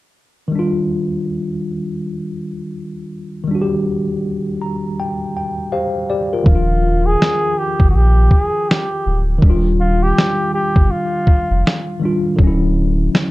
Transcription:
0.48 D#3 G3
0.55 D4 F4
3.44 D#3 G3
3.51 D4 F#4
3.62 G4
4.62 A#5
5.00 G5
5.37 G5
5.72 G4 C5 F5
6.10 G4 D5
6.33 F4 A#4
6.44 D#1 D#3 F3 F4, kick
6.51 D4 F4
7.06 G#4
7.22 snare
7.58 G4
7.80 G1, kick
7.90 F#4
7.95 A#1 G4
8.31 G#4, kick
8.69 G4, snare
9.06 D1
9.38 D#3 G3, kick
9.43 D#1 D4
9.50 F4
9.80 F4
10.03 G4
10.18 snare
10.54 G4
10.76 G1, kick
10.91 F4
11.27 kick
11.51 F1
11.67 snare
12.00 D#3 G3 D4
12.05 F4
12.36 D1 D3 F#3, kick
12.44 C#4 E4
13.15 snare

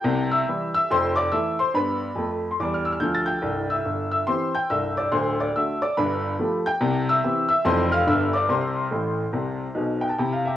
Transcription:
Already playing: G5 G6
0.04 C2 C3
0.31 E5 E6
0.48 E3 G3 E4
0.75 E5 E6
0.91 F1 F2 C5 C6
1.16 D5 D6
1.32 E3 A3 A4 E5 E6
1.59 C5 C6
1.74 G2 B3 B4 B5
2.16 F2 A3
2.51 C6
2.60 E2 G3 D6
2.74 F6
2.85 E6
2.93 F6
3.00 D2 F3 G6
3.15 A6
3.26 G5 G6
3.42 C1 C2
3.70 E5 E6
3.85 G1
4.11 E5 E6
4.27 E3 C4 G4 C5 C6
4.55 G5 G6
4.70 C1 C2 E5 E6
4.97 D5 D6
5.12 D1 D2 C5 C6
5.40 D5 D6
5.56 D3 A3 F#4 E5 E6
5.82 D5 D6
5.97 G1 G2 B4 B5
6.39 F3 A3 G4
6.66 G5 G6
6.81 C2 C3
7.09 E5 E6
7.24 E3 C4 G4
7.49 E5 E6
7.65 F1 F2 E3 C4 A4 C5 C6
7.92 F5 F6
8.07 G1 G2 D3 B3 G4 E5 E6
8.33 D5 D6
8.49 C2 C3 C5 C6
8.91 A1 A2
9.33 C2 C3
9.75 B1 B2
10.01 G5
10.09 A5
10.18 C3 E4 G5
10.33 F5
10.45 G4 E5

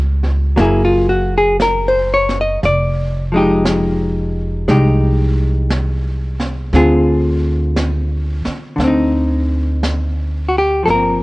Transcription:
Already playing: C#2 G3 D4 F4 A#4
0.23 snare
0.56 F#1 F#3 A#3 E4, brush sweep, snare
0.61 G#4
0.85 F4
1.10 F#4
1.38 G#4
1.60 A#4, brush sweep, snare, hi-hat pedal
1.88 C5
2.14 C#5
2.29 snare
2.41 D#5
2.63 F1 D5, brush sweep, snare
3.32 F3 G#3 D#4
3.37 G4
3.65 brush sweep, snare, hi-hat pedal
4.68 C2 G#3 D#4 G4, brush sweep, snare
5.70 brush sweep, snare, hi-hat pedal
6.39 snare
6.72 D2 D3 C4 F4 G#4, brush sweep, snare
7.77 brush sweep, snare, hi-hat pedal
8.45 muted upright bass stroke, snare
8.76 D2 D3, brush sweep, snare
8.84 C4 D#4
9.83 brush sweep, snare, hi-hat pedal
10.48 F#4
10.58 G4
10.83 F3 A4, brush sweep, snare
10.87 G1 A#3 A#4
10.94 C4

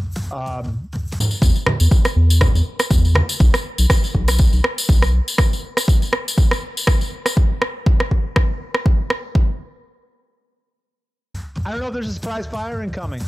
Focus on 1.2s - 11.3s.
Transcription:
1.31 tambourine
1.42 E2, kick, tambourine
1.56 tambourine
1.66 cross-stick, high conga, low conga
1.80 E2, tambourine
1.91 kick, tambourine
2.05 cross-stick, tambourine
2.16 E2
2.30 tambourine
2.41 kick, cross-stick, tambourine, low conga
2.55 E2, tambourine
2.79 cross-stick, tambourine
2.91 E2, kick, tambourine
3.05 tambourine
3.15 cross-stick, high conga
3.29 tambourine
3.40 B1, kick, tambourine
3.54 cross-stick, tambourine
3.78 B1, tambourine
3.90 kick, cross-stick, tambourine
4.04 tambourine
4.15 B1, kick
4.28 cross-stick, tambourine
4.38 kick, tambourine
4.53 B1, tambourine
4.64 cross-stick
4.78 tambourine
4.89 B1, kick, tambourine
5.02 cross-stick, tambourine
5.28 tambourine
5.38 kick, cross-stick, tambourine
5.53 tambourine
5.77 cross-stick, tambourine
5.88 kick, tambourine
6.02 tambourine
6.13 cross-stick
6.28 tambourine
6.38 kick, tambourine
6.51 cross-stick, tambourine
6.77 tambourine
6.87 kick, cross-stick
7.01 tambourine
7.26 cross-stick, tambourine
7.37 kick
7.62 cross-stick
7.86 kick
8.00 cross-stick
8.11 kick
8.36 kick, cross-stick
8.74 cross-stick
8.86 kick
9.10 cross-stick
9.35 kick

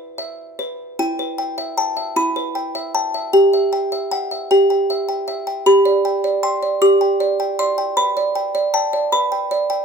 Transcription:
Already playing: E4 B4
0.18 E5
0.59 B4
0.99 E4 G5
1.19 B4
1.38 G5
1.58 E5
1.77 G5 A5
1.97 E5
2.16 E4 B5
2.36 B4
2.55 G5
2.75 E5
2.95 G5 A5
3.14 E5
3.33 G4 G5
3.53 E5
3.73 G5
3.92 E5
4.11 F#5 G5
4.31 E5
4.51 G4 G5
4.70 G5
4.90 E5
5.09 G5
5.28 E5
5.47 G5
5.66 G4 B5
5.85 D5
6.05 G5
6.24 D5
6.43 G5 C6
6.63 D5
6.82 G4 D6
7.01 G5
7.20 D5
7.40 G5
7.59 D5 C6
7.78 G5
7.97 B4 B5
8.17 D5
8.35 G5
8.55 D5
8.74 G5 A5
8.93 D5
9.12 B4 B5
9.32 G5
9.51 D5
9.70 G5

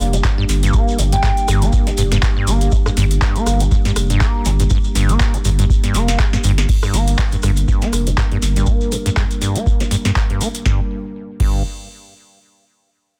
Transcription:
Already playing: G3 A#3 D4 G4
0.00 F1
0.13 G2, closed hi-hat, shekere
0.24 G2, kick, clap, shekere
0.38 G2
0.49 G1, snare, open hi-hat, shekere
0.63 G2, closed hi-hat, shekere
0.73 A#3, kick, shekere
0.88 shekere
0.99 G1 G2, open hi-hat, shekere
1.12 G2 G5, closed hi-hat, shekere
1.23 G2, kick, clap, shekere
1.37 closed hi-hat, shekere
1.48 G1 G2, cross-stick, open hi-hat, shekere
1.62 A#3, closed hi-hat, shekere
1.73 kick, shekere
1.87 G2, snare, closed hi-hat, shekere
1.97 F1 G2, open hi-hat, shekere
2.12 G2, snare, closed hi-hat, shekere
2.23 kick, clap, shekere
2.37 G2
2.47 G1 A#3, open hi-hat, shekere
2.61 closed hi-hat, shekere
2.72 G2, kick, shekere
2.86 G2, cross-stick, shekere
2.97 G1 G2, snare, open hi-hat, shekere
3.11 closed hi-hat, shekere
3.22 G2, kick, clap, shekere
3.36 A#3, closed hi-hat, shekere
3.47 G1, cross-stick, open hi-hat, shekere
3.60 G2, closed hi-hat, shekere
3.71 G2, kick, shekere
3.85 G2, snare, closed hi-hat, shekere
3.96 F1, cross-stick, open hi-hat, shekere
4.10 G2, closed hi-hat, shekere
4.21 A#3, kick, clap, shekere
4.45 G1 G2, snare, open hi-hat, shekere
4.59 G2, closed hi-hat, shekere
4.70 G2, kick, shekere
4.84 shekere
4.95 G1 G2, snare, open hi-hat, shekere
5.09 A#3, closed hi-hat, shekere
5.20 kick, clap, shekere
5.34 G2, closed hi-hat, shekere
5.45 G1 G2, open hi-hat, shekere
5.59 G2, closed hi-hat, shekere
5.70 kick, shekere
5.84 G2, snare, closed hi-hat, shekere
5.94 F1 A#3, snare, open hi-hat, shekere
6.08 snare, closed hi-hat, shekere
6.19 G2, kick, clap, shekere
6.33 G2, snare, shekere
6.44 G1 G2, open hi-hat, shekere
6.58 snare, closed hi-hat, shekere
6.69 G3 A#3 D4 A#4, kick, crash, shekere
6.82 G2, cross-stick, shekere
6.94 G1 A#3, snare, open hi-hat, shekere
7.07 closed hi-hat, shekere
7.18 G2, kick, clap, shekere
7.32 G2, closed hi-hat, shekere
7.42 G1 G2, cross-stick, open hi-hat, shekere
7.56 closed hi-hat, shekere
7.68 G2, kick, shekere
7.82 A#3, snare, closed hi-hat, shekere
7.93 F1, cross-stick, open hi-hat, shekere
8.07 G2, closed hi-hat, shekere
8.18 G2, kick, clap, shekere
8.32 G2, closed hi-hat
8.42 G1, snare, open hi-hat, shekere
8.56 G2, closed hi-hat, shekere
8.66 A#3, kick, shekere
8.81 shekere
8.92 G2, open hi-hat, shekere
9.06 G2, closed hi-hat, shekere
9.17 G2, kick, clap, shekere
9.31 closed hi-hat, shekere
9.42 G2, open hi-hat, shekere
9.55 A#3, closed hi-hat, shekere
9.66 kick, shekere
9.80 G2, snare, closed hi-hat, shekere
9.91 G2, open hi-hat, shekere
10.05 G2, snare, closed hi-hat, shekere
10.16 kick, clap, shekere
10.30 G2, closed hi-hat
10.41 A#3, open hi-hat, shekere
10.54 closed hi-hat, shekere
10.65 G1 G2 G3 A#3 D4 A#4, kick, snare
11.40 G1 G2, kick, crash

